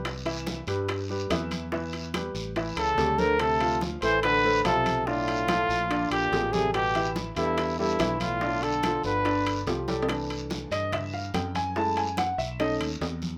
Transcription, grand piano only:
Already playing: G3 G4 B4
0.26 E3 E4 E5
0.67 G3 G4 B4
1.10 G3 G4 B4
1.31 E3 E4 E5
1.72 E3 E4 E5
2.15 G3 G4 B4
2.57 E3 E4 E5
2.98 G3 G4 A4
3.19 A3 A4 C5
3.61 F3 F4 F5
4.03 A3 A4 C5
4.45 A3 A4 C5
4.65 F3 F4 F5
5.07 D3 D4 D5
5.48 F3 F4 A4
5.90 D3 D4 D5
6.32 F3 F4 G#4
6.53 G3 G4 A4
6.95 E3 E4 E5
7.37 G3 G4 A4
7.79 G3 G4 A4
7.99 E3 E4 E5
8.42 D3 D4 D5
8.84 F3 F4 A4
9.25 D3 D4 D5
9.68 F3 F4 G4
9.88 G3 G4 A4
10.08 E3 A3 D4
10.72 D#5
10.93 E5
11.14 F5
11.34 G5
11.56 G#5
11.76 G#3 A3 E4 A5
11.97 G#5
12.18 F#5
12.38 E5
12.59 A3 C#4 D#4 D#5

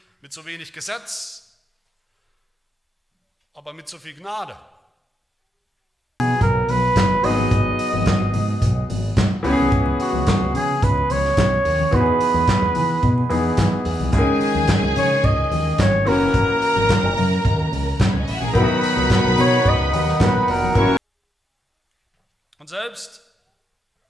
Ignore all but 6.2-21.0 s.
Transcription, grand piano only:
Already playing: F#3 B3 D#4 B4
7.22 F#3 B3 D#4 G#4
9.43 E3 B3 C#4 G4
9.53 G#4
11.91 E3 B3 D#4 F#4
12.01 G#4
13.29 E3 B3 D#4 G#4
14.11 C#3 G#3 C#4 G#4
14.18 D#3
16.05 E3 A#3 C#4 F#4
18.53 D#3 F#3 B3 E4
18.63 F#4
20.20 D#3 A#3 B3 F#4
20.74 E3 A#3 C#4 E4
20.83 F#4

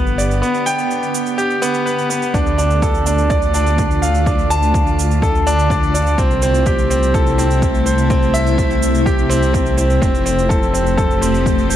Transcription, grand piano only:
Already playing: B3 G4 B4
0.18 D5
0.42 B3
0.66 G5
1.38 G4
1.62 B3
1.86 B4
2.10 B3
2.34 D4
2.58 D4
2.82 A4
3.06 D4
3.30 D5
3.54 D4
4.02 F5
4.26 D4
4.50 A5
5.23 A4
5.47 D4
5.71 D5
5.95 D4
6.18 C4
6.43 C4
6.67 G4
6.90 C4
7.14 A4
7.38 C4
7.86 C5
8.10 C4
8.34 E5
9.06 G4
9.29 C4
9.53 C4
9.78 C4
10.02 C4
10.26 C4
10.49 A4
10.74 C4
10.97 A4
11.22 C4
11.70 C5

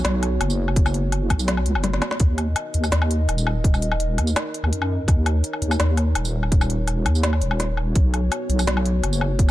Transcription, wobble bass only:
0.05 B1
0.41 F#1
1.30 B1
1.66 C#2
1.76 F#1
2.20 D#2
2.75 D#2
2.92 D#2
3.28 D#1
4.18 D#2
4.63 D#2
4.72 F#2
5.08 D#2
5.62 D#2
5.80 D#2
6.16 D#1
7.06 D#2
7.42 D#1
7.96 B1
8.49 B1
8.67 B1
9.04 F#1

